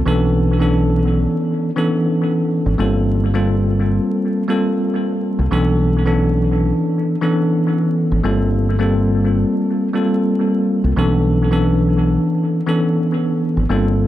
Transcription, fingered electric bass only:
0.06 1.26 B1 loud
2.66 2.77 G#1 medium
2.79 3.98 G1 loud
5.39 5.50 C2 medium
5.52 6.71 B1 loud
8.12 8.22 G#1 medium
8.24 9.44 G1 loud
10.84 10.95 C2 medium
10.97 12.16 B1 loud
13.57 13.68 G#1 medium
13.70 14.07 G1 loud

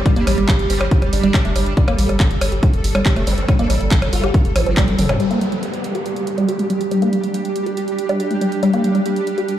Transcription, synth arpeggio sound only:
0.06 0.13 G3 loud
0.16 0.23 A#3 loud
0.27 0.34 G3 medium
0.38 0.42 G3 medium
0.81 0.88 G4 medium
1.24 1.28 G3 loud
1.34 1.41 G4 medium
1.45 1.49 A3 medium
1.56 1.63 G3 medium
1.77 1.84 G3 loud
1.88 1.95 A#3 loud
1.99 2.05 G3 medium
2.09 2.13 G3 medium
2.52 2.59 G4 medium
2.95 2.99 G3 loud
3.06 3.13 G4 medium
3.16 3.21 A3 medium
3.27 3.34 G3 medium
3.49 3.55 G3 loud
3.59 3.66 A#3 loud
3.70 3.77 G3 medium
3.81 3.85 G3 medium
4.24 4.30 G4 medium
4.56 4.63 F3 loud
4.66 4.77 F3 loud
4.77 4.81 G3 loud
4.88 4.92 G3 medium
4.99 5.03 G3 medium
5.20 5.27 G3 loud
5.31 5.38 A#3 loud
5.41 5.48 G3 medium
5.52 5.56 G3 medium
5.95 6.02 G4 medium
6.38 6.42 G3 loud
6.49 6.55 G4 medium
6.59 6.63 A3 medium
6.70 6.77 G3 medium
6.91 6.98 G3 loud
7.02 7.09 A#3 loud
7.13 7.20 G3 medium
7.24 7.28 G3 medium
7.66 7.73 G4 medium
8.09 8.13 G3 loud
8.20 8.27 G4 medium
8.31 8.35 A3 medium
8.41 8.48 G3 medium
8.63 8.70 G3 loud
8.74 8.80 A#3 loud
8.84 8.91 G3 medium
8.95 8.99 G3 medium
9.38 9.45 G4 medium

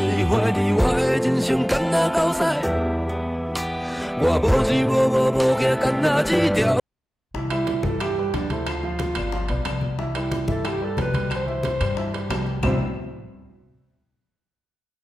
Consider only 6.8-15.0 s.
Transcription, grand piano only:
7.35 7.48 E3 medium
7.35 7.49 E4 medium
7.35 7.49 E5 medium
7.52 7.78 G3 medium
7.52 7.78 G4 medium
7.52 7.79 B4 medium
7.84 7.98 E3 medium
7.84 7.98 E4 medium
7.84 7.98 E5 medium
8.01 8.15 E3 medium
8.01 8.15 E4 medium
8.01 8.15 E5 medium
8.18 8.45 G3 medium
8.18 8.45 G4 medium
8.18 8.45 B4 medium
8.51 8.78 A3 medium
8.51 8.78 A4 medium
8.51 8.78 C5 medium
8.83 9.10 F3 medium
8.83 9.11 F4 medium
8.83 9.11 F5 medium
9.16 9.30 B3 medium
9.16 9.30 B4 medium
9.16 9.30 D5 medium
9.33 9.47 F3 medium
9.33 9.47 F4 medium
9.33 9.47 F5 medium
9.49 9.63 B3 medium
9.49 9.63 B4 medium
9.49 9.63 D5 medium
9.65 9.93 B3 medium
9.65 9.93 B4 medium
9.65 9.93 D5 medium
9.98 10.12 E3 medium
9.98 10.12 E4 medium
9.98 10.13 E5 medium
10.14 10.42 G3 medium
10.14 10.42 G4 medium
10.14 10.43 B4 medium
10.48 10.62 E3 medium
10.48 10.62 E4 medium
10.48 10.62 E5 medium
10.64 10.78 E3 medium
10.64 10.78 E4 medium
10.64 10.78 E5 medium
10.81 11.08 G3 medium
10.81 11.08 G4 medium
10.81 11.09 B4 medium
11.14 11.41 G3 medium
11.14 11.41 G4 medium
11.14 11.42 B4 medium
11.46 11.74 E3 medium
11.46 11.74 E4 medium
11.46 11.75 E5 medium
11.80 11.94 G3 medium
11.80 11.95 G4 medium
11.80 11.95 B4 medium
11.98 12.11 E3 medium
11.98 12.11 E4 medium
11.98 12.11 E5 medium
12.13 12.27 G3 medium
12.13 12.27 G4 medium
12.13 12.27 B4 medium
12.31 12.58 G3 medium
12.31 12.58 G4 medium
12.31 12.58 B4 medium
12.64 12.79 C3 medium
12.64 12.79 G3 medium
12.64 12.79 B3 medium
12.64 12.79 C4 medium
12.64 12.79 D4 medium
12.64 12.80 E4 medium

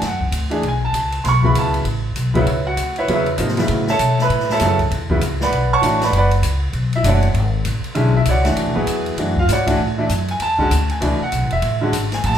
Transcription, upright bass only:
0.02 0.31 F#2 medium
0.32 0.61 D2 medium
0.62 0.92 B1 medium
0.93 1.23 C#2 medium
1.24 1.54 B1 medium
1.55 1.84 C#2 medium
1.85 2.15 A1 medium
2.16 2.46 B1 medium
2.46 2.76 C#2 medium
2.77 3.07 D2 medium
3.08 3.37 E2 medium
3.38 3.68 G#2 medium
3.69 3.98 A2 medium
3.99 4.29 B2 medium
4.29 4.59 A2 medium
4.61 4.90 F#2 medium
4.91 5.20 E2 medium
5.22 5.51 C#2 medium
5.52 5.81 B1 medium
5.82 6.11 A1 medium
6.12 6.41 F#1 medium
6.42 6.72 C#2 medium
6.73 7.03 B1 medium
7.04 7.33 F#1 medium
7.34 7.64 G#1 medium
7.66 7.83 A1 medium
7.85 muted upright bass stroke soft
7.96 8.26 B1 medium
8.26 8.55 C#2 medium
8.56 8.66 D2 medium
8.66 8.76 B1 medium
8.77 8.86 A1 medium
8.86 9.16 E2 medium
9.16 9.47 F#2 medium
9.47 9.77 G#2 medium
9.78 10.08 A2 medium
10.09 10.39 F#2 medium
10.40 10.70 E2 medium
10.71 11.00 D2 loud
11.01 11.19 C#2 medium
11.20 muted upright bass stroke soft
11.32 11.43 B1 medium
11.43 11.51 A1 medium
11.52 11.61 E1 medium
11.62 11.92 A1 medium
11.92 12.22 G#1 medium
12.24 12.34 A1 loud
12.34 12.37 E1 medium

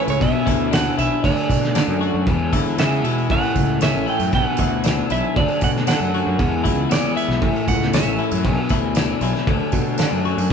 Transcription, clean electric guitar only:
0.00 0.20 A2 medium
0.00 0.21 C#4 medium
0.00 0.20 E4 medium
0.20 1.23 B2 medium
0.46 0.96 E4 medium
0.71 1.23 D4 medium
0.98 1.23 E4 medium
1.24 2.26 D3 medium
1.75 2.27 D4 medium
2.01 2.27 F#4 medium
2.27 3.30 E2 medium
2.53 3.03 E4 medium
2.79 3.30 B3 medium
3.04 3.30 E4 medium
3.30 4.33 A2 medium
3.82 4.33 C#4 medium
4.06 4.32 E4 medium
4.33 5.36 B2 medium
4.59 5.09 E4 medium
4.84 5.36 D4 medium
5.11 5.36 E4 medium
5.37 6.39 D3 medium
5.87 6.39 D4 medium
6.14 6.39 F#4 medium
6.39 7.42 E2 medium
6.64 7.15 E4 medium
6.89 7.41 B3 medium
7.16 7.42 E4 medium
7.42 8.44 A2 medium
7.94 8.45 C#4 medium
8.19 8.45 E4 medium
8.44 9.47 B2 medium
8.71 9.21 E4 medium
8.97 9.48 D4 medium
9.23 9.48 E4 medium
9.48 10.51 D3 medium
9.99 10.51 D4 medium
10.25 10.51 F#4 medium

